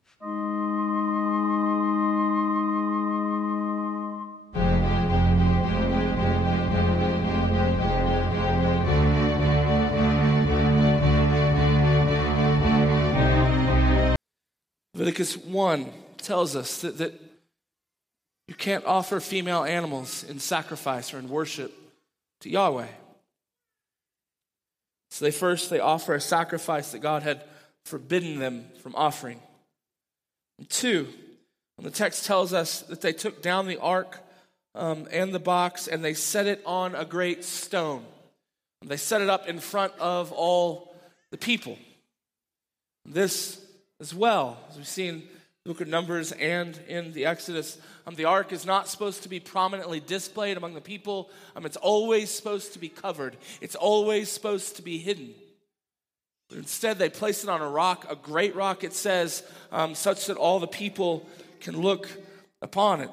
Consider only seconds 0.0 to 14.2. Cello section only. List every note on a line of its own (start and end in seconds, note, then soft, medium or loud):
4.56 5.03 F2 soft
5.10 5.57 F2 soft
5.64 6.11 F2 soft
6.18 6.65 F2 soft
6.72 7.19 F2 soft
7.25 7.72 F2 soft
7.78 8.26 F2 soft
8.32 8.80 F2 soft
8.86 9.34 D3 soft
9.40 9.87 D3 soft
9.93 10.40 D3 soft
10.47 10.94 D3 soft
11.00 11.48 D3 medium
11.54 12.01 D3 soft
12.08 12.55 D3 soft
12.62 13.08 D3 medium
13.15 13.62 C3 medium
13.68 14.15 C3 medium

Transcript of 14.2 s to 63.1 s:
Leviticus 1 tells us that, that you can't offer female animals in sacrifice or in worship to Yahweh. So they first they offer a sacrifice that God had forbidden them from offering. And two, the text tells us that they took down the ark um, and the box and they set it on a great stone. They set it up in front of all the people. This as well, as we've seen book of Numbers and in the Exodus, um, the ark is not supposed to be prominently displayed among the people. Um, it's always supposed to be covered, it's always supposed to be hidden. Instead, they place it on a rock, a great rock, it says, um, such that all the people can look upon it.